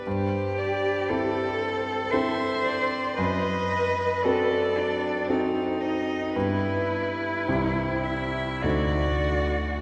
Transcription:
0.04 1.07 G2 medium
0.04 1.11 G4 medium
0.08 0.60 C5 medium
0.58 1.07 D5 medium
1.08 2.08 C4 soft
1.08 2.08 E4 soft
1.08 2.13 A4 medium
1.08 2.08 A4 soft
1.08 2.13 C5 medium
2.11 3.15 C4 soft
2.11 3.15 E4 soft
2.11 3.15 A4 soft
2.11 3.16 C5 medium
2.11 2.64 E5 medium
2.65 3.19 D5 medium
3.17 4.21 F#2 medium
3.17 4.25 B4 medium
3.17 4.24 D#5 medium
4.22 5.25 C4 soft
4.22 5.26 F#4 soft
4.22 4.79 A4 medium
4.22 5.26 A4 soft
4.22 5.29 D5 medium
4.78 5.33 D4 medium
5.27 6.31 C4 soft
5.27 6.31 F#4 soft
5.27 6.31 A4 soft
5.27 5.82 C5 medium
5.31 6.37 D#4 medium
5.81 6.32 D#5 medium
6.33 7.45 G2 medium
6.33 7.44 B3 soft
6.33 7.44 D4 soft
6.33 8.64 E4 medium
6.33 7.45 G4 soft
6.33 7.48 B4 medium
7.47 8.61 C2 medium
7.47 8.60 C4 soft
7.47 8.60 E4 soft
7.47 8.61 G4 soft
7.47 8.05 C5 medium
8.04 8.64 E5 medium
8.62 9.82 D2 medium
8.62 9.82 A3 soft
8.62 9.82 D#4 soft
8.62 9.82 F#4 medium
8.62 9.82 C5 soft
8.62 9.82 D5 medium

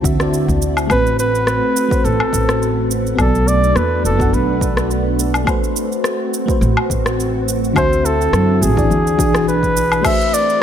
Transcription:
0.00 0.03 D3 medium
0.00 0.88 D3 medium
0.00 0.16 D3 medium
0.00 0.04 C4 medium
0.00 0.88 C4 medium
0.00 0.17 C4 medium
0.00 0.88 E4 medium
0.00 0.05 F#4 medium
0.00 3.15 F#4 medium
0.00 0.06 E5 medium
0.00 0.92 A5 medium
0.04 0.44 D2 medium
0.04 0.18 F#4 medium
0.04 0.18 E5 medium
0.04 kick loud
0.04 shaker medium
0.17 0.86 D3 medium
0.17 0.86 C4 medium
0.17 0.87 F#4 medium
0.17 cross-stick medium
0.17 shaker soft
0.22 0.88 D5 medium
0.34 shaker soft
0.49 0.86 D2 medium
0.49 kick medium
0.49 shaker soft
0.62 shaker medium
0.77 low woodblock medium
0.77 shaker soft
0.87 1.59 A1 medium
0.87 1.86 A3 medium
0.87 7.72 A3 medium
0.87 3.16 C4 medium
0.87 1.87 F#4 medium
0.87 1.88 B4 medium
0.87 kick loud
0.87 low woodblock medium
0.87 shaker soft
0.91 1.89 C4 medium
0.91 1.17 B4 loud
1.07 shaker soft
1.19 2.06 B4 loud
1.19 shaker medium
1.35 shaker soft
1.47 cross-stick medium
1.47 shaker soft
1.76 shaker medium
1.89 3.14 A3 medium
1.89 3.15 F#4 medium
1.89 3.16 B4 medium
1.89 kick loud
1.89 shaker soft
1.93 3.16 C5 medium
2.04 2.17 A1 medium
2.04 2.90 A4 medium
2.04 shaker soft
2.20 low woodblock medium
2.33 3.15 A1 medium
2.33 kick medium
2.33 shaker medium
2.49 cross-stick medium
2.49 shaker soft
2.63 shaker soft
2.91 shaker medium
3.07 shaker soft
3.16 3.72 B1 medium
3.16 4.15 B3 medium
3.16 5.45 B3 medium
3.16 5.45 D4 medium
3.16 4.15 F#4 medium
3.16 4.16 A4 medium
3.16 3.49 A4 loud
3.16 kick loud
3.16 low woodblock medium
3.16 shaker soft
3.21 4.17 D5 medium
3.35 shaker soft
3.48 3.78 D5 loud
3.48 shaker medium
3.64 shaker soft
3.76 4.06 E2 medium
3.76 4.04 B4 loud
3.76 cross-stick medium
3.76 shaker soft
4.04 4.29 F#1 medium
4.04 4.35 A4 medium
4.04 shaker medium
4.17 5.43 B3 medium
4.17 5.43 F#4 medium
4.17 5.44 A4 medium
4.17 kick loud
4.17 shaker soft
4.22 5.45 F#5 medium
4.33 5.44 B1 medium
4.33 4.90 B4 medium
4.33 shaker soft
4.61 kick loud
4.61 shaker medium
4.77 cross-stick medium
4.77 shaker soft
4.91 shaker soft
5.19 shaker medium
5.34 low woodblock medium
5.34 shaker soft
5.44 6.43 A3 medium
5.44 8.87 C4 medium
5.44 6.44 F#4 medium
5.44 10.00 F#4 medium
5.44 6.45 B4 medium
5.44 kick loud
5.44 low woodblock medium
5.44 shaker soft
5.49 6.46 C5 medium
5.64 shaker soft
5.76 shaker medium
5.92 shaker soft
6.04 cross-stick medium
6.04 shaker soft
6.34 shaker medium
6.46 7.71 A3 medium
6.46 7.72 F#4 medium
6.46 7.73 B4 medium
6.46 kick loud
6.46 shaker soft
6.51 7.74 C5 medium
6.61 6.74 A1 medium
6.61 shaker soft
6.77 low woodblock medium
6.90 7.72 A1 medium
6.90 kick medium
6.90 shaker medium
7.06 cross-stick medium
7.06 shaker soft
7.20 shaker soft
7.48 shaker medium
7.64 shaker soft
7.73 8.29 D2 medium
7.73 8.72 D3 medium
7.73 8.89 D3 medium
7.73 8.73 C4 medium
7.73 8.89 E4 medium
7.73 8.73 F#4 medium
7.73 kick loud
7.73 low woodblock medium
7.77 8.07 C5 loud
7.77 8.74 E5 medium
7.77 shaker soft
7.93 shaker soft
8.05 8.64 A4 loud
8.05 shaker medium
8.21 shaker soft
8.33 8.63 F#2 medium
8.33 cross-stick medium
8.33 shaker soft
8.62 8.86 A1 medium
8.62 9.48 G#4 medium
8.62 shaker medium
8.76 9.15 E3 medium
8.76 9.16 D4 medium
8.76 9.16 F#4 medium
8.76 9.16 D5 medium
8.76 kick loud
8.76 shaker soft
8.90 9.19 E2 medium
8.90 10.03 E3 medium
8.90 10.03 D4 medium
8.90 10.03 G#4 medium
8.90 shaker soft
9.07 shaker soft
9.18 10.01 B1 medium
9.18 9.31 E3 medium
9.18 9.32 D4 medium
9.18 9.32 F#4 medium
9.18 9.33 G#4 loud
9.18 kick loud
9.18 shaker medium
9.32 10.00 E3 medium
9.32 10.01 D4 medium
9.32 10.02 F#4 medium
9.32 cross-stick medium
9.32 shaker soft
9.37 10.02 G#4 medium
9.48 10.06 B4 loud
9.48 shaker soft
9.63 kick medium
9.63 shaker soft
9.77 shaker medium
9.92 low woodblock medium
9.92 shaker soft
10.02 10.62 A3 medium
10.02 10.62 C4 medium
10.02 10.62 F#4 medium
10.02 10.62 B4 medium
10.02 10.35 E5 loud
10.02 kick loud
10.02 crash loud
10.02 low woodblock medium
10.02 shaker soft
10.06 10.62 C5 medium
10.21 shaker soft
10.34 10.62 D5 loud
10.34 shaker medium
10.50 shaker soft

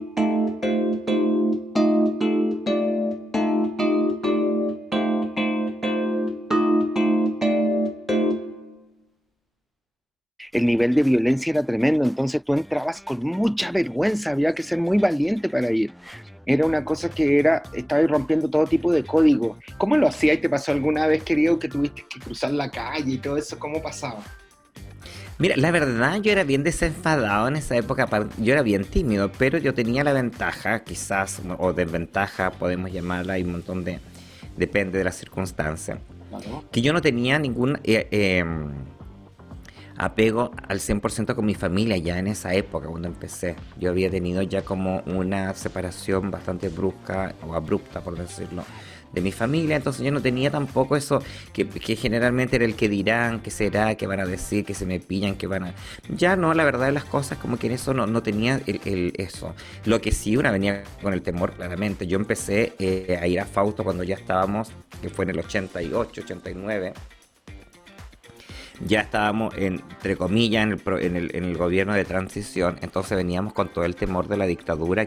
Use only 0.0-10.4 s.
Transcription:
0.17 0.46 A3 medium
0.17 0.46 D#4 medium
0.17 0.46 F4 medium
0.17 0.47 G4 medium
0.17 0.47 A4 loud
0.63 0.92 A3 medium
0.63 0.92 D#4 medium
0.63 0.92 F4 medium
0.63 0.92 G4 medium
0.63 0.92 C5 medium
1.08 1.51 A3 medium
1.08 1.52 D#4 medium
1.08 1.52 F4 medium
1.08 1.52 G4 medium
1.08 1.52 C5 medium
1.75 2.05 A3 medium
1.75 2.05 D#4 medium
1.75 2.05 F4 medium
1.75 2.05 G4 medium
1.75 2.05 D#5 loud
2.20 2.50 A3 medium
2.20 2.50 D#4 medium
2.20 2.50 F4 medium
2.20 2.50 G4 medium
2.20 2.50 A4 medium
2.66 3.10 A3 medium
2.66 3.10 D#4 medium
2.66 3.10 F4 medium
2.66 3.10 G4 medium
2.66 3.10 D5 medium
3.34 3.63 A3 medium
3.34 3.63 D#4 medium
3.34 3.63 F4 medium
3.34 3.63 G4 medium
3.34 3.64 A4 loud
3.79 4.08 A3 medium
3.79 4.08 D#4 medium
3.79 4.08 F4 medium
3.79 4.09 G4 medium
3.79 4.09 D#5 medium
4.23 4.68 A3 medium
4.23 4.68 D#4 medium
4.23 4.68 F4 medium
4.23 4.68 G4 medium
4.23 4.68 D5 medium
4.92 5.21 A3 medium
4.92 5.21 D#4 medium
4.92 5.21 F4 medium
4.92 5.22 G4 medium
4.92 5.21 C5 loud
5.37 5.66 A3 medium
5.37 5.66 D#4 medium
5.37 5.67 F4 medium
5.37 5.66 G4 medium
5.37 5.67 C5 medium
5.83 6.26 A3 medium
5.83 6.26 D#4 medium
5.83 6.26 F4 medium
5.83 6.27 G4 medium
5.83 6.27 C5 medium
6.51 6.80 A3 medium
6.51 6.80 D#4 medium
6.51 6.80 F4 medium
6.51 6.80 G4 medium
6.51 6.80 D#5 loud
6.96 7.25 A3 medium
6.96 7.25 D#4 medium
6.96 7.25 F4 medium
6.96 7.25 G4 medium
6.96 7.25 C5 medium
7.41 7.84 A3 medium
7.41 7.84 D#4 medium
7.41 7.85 F4 medium
7.41 7.85 G4 medium
7.41 7.85 D5 medium
8.09 8.30 A3 medium
8.09 8.30 D#4 medium
8.09 8.30 F4 medium
8.09 8.30 G4 medium
8.09 8.30 C5 medium

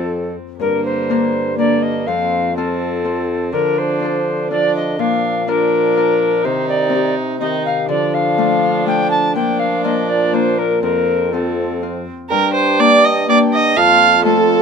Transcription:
0.00 0.33 F2 medium
0.00 0.63 F2 medium
0.00 0.34 F3 medium
0.00 0.40 C4 medium
0.00 0.62 C4 soft
0.00 0.36 A4 medium
0.00 0.63 A4 soft
0.60 2.08 G2 soft
0.60 2.09 G2 medium
0.60 1.55 D3 medium
0.60 1.54 A#3 medium
0.60 0.83 A#4 medium
0.85 1.57 C5 medium
1.10 1.57 A#3 soft
1.10 1.57 D4 soft
1.10 1.58 A#4 soft
1.58 2.10 D3 medium
1.58 2.09 A#3 soft
1.58 2.09 A#3 medium
1.58 2.09 D4 soft
1.58 2.09 A#4 soft
1.58 1.84 D5 medium
1.83 2.08 D#5 medium
2.07 3.53 F2 medium
2.07 3.56 F2 soft
2.07 2.56 F3 medium
2.07 2.55 C4 soft
2.07 2.56 F5 medium
2.56 3.52 F3 medium
2.56 3.54 C4 medium
2.56 3.03 C4 soft
2.56 3.04 F4 soft
2.56 3.52 A4 medium
2.56 3.04 A4 soft
3.05 3.55 C4 soft
3.05 4.01 F4 soft
3.05 4.01 A4 soft
3.52 5.00 D3 soft
3.52 5.01 D3 medium
3.52 4.49 F3 medium
3.52 4.50 D4 medium
3.52 3.80 A#4 medium
3.78 4.50 C5 medium
4.00 4.49 D4 soft
4.00 4.50 F4 soft
4.05 4.50 A4 soft
4.50 4.99 F3 medium
4.50 4.98 D4 medium
4.50 5.46 D4 soft
4.50 5.47 F4 soft
4.50 5.02 A4 soft
4.50 4.74 D5 medium
4.76 5.01 D#5 medium
4.99 6.46 A#2 medium
4.99 6.43 A#2 medium
4.99 5.47 F3 soft
4.99 5.46 D4 medium
4.99 5.50 F5 medium
5.47 6.47 F3 medium
5.47 5.95 D4 soft
5.47 6.45 D4 medium
5.47 5.95 F4 soft
5.47 5.96 A#4 soft
5.47 6.47 A#4 medium
5.96 6.46 D4 soft
5.96 6.46 F4 soft
5.96 6.47 A#4 soft
6.43 7.59 C3 medium
6.43 7.91 C3 soft
6.43 7.14 D#3 medium
6.43 7.40 D#4 medium
6.43 6.68 C5 medium
6.69 7.15 D5 medium
6.89 7.40 C4 soft
6.89 7.40 D#4 soft
6.95 7.41 G4 medium
7.41 7.91 D#3 medium
7.41 7.91 C4 soft
7.41 7.88 D#4 medium
7.41 7.91 D#4 soft
7.41 7.92 G4 soft
7.41 7.63 D#5 medium
7.66 7.89 F5 medium
7.88 9.36 D3 medium
7.88 9.31 D3 medium
7.88 9.35 F3 medium
7.88 9.32 D4 medium
7.88 8.16 D5 medium
8.14 8.87 F5 medium
8.38 8.85 A3 soft
8.38 8.85 D4 medium
8.38 8.86 F4 medium
8.86 9.37 A3 soft
8.86 9.83 D4 soft
8.86 9.83 F4 soft
8.86 9.10 G5 loud
9.11 9.34 A5 medium
9.35 10.85 A#2 medium
9.35 10.80 F3 medium
9.35 10.79 D4 medium
9.35 9.61 G5 loud
9.59 9.84 F5 medium
9.84 10.32 A#3 soft
9.84 10.33 D4 soft
9.84 10.33 F4 medium
9.84 10.10 D#5 medium
10.09 10.35 D5 medium
10.34 10.85 A#3 soft
10.34 10.85 D4 soft
10.34 11.32 F4 soft
10.34 10.60 C5 medium
10.59 10.82 A#4 medium
10.82 12.33 F2 soft
10.82 12.07 F2 medium
10.82 11.31 F3 medium
10.82 11.31 C4 medium
10.82 11.34 A#4 medium
11.32 12.05 F3 medium
11.32 12.09 C4 medium
11.32 11.81 C4 soft
11.32 11.82 F4 soft
11.32 11.82 A4 medium
11.82 12.33 C4 soft
11.82 12.33 F4 soft
12.29 13.79 G2 medium
12.29 13.73 G2 medium
12.29 13.25 D4 medium
12.29 12.53 A#4 loud
12.29 13.24 G5 medium
12.54 12.81 C5 medium
12.80 13.28 A#3 medium
12.80 13.28 D4 medium
12.80 13.06 D5 loud
13.04 13.28 D#5 medium
13.29 13.79 A#3 soft
13.29 13.79 D4 soft
13.29 13.78 D4 medium
13.29 13.37 D5 loud
13.29 13.79 G5 medium
13.53 13.78 D#5 medium
13.76 14.61 F2 medium
13.76 14.24 F4 medium
13.76 14.24 F5 loud
13.76 14.24 A5 medium
14.24 14.61 A3 medium
14.24 14.61 C4 medium
14.24 14.61 F4 medium
14.24 14.61 A4 loud
14.24 14.61 A5 medium

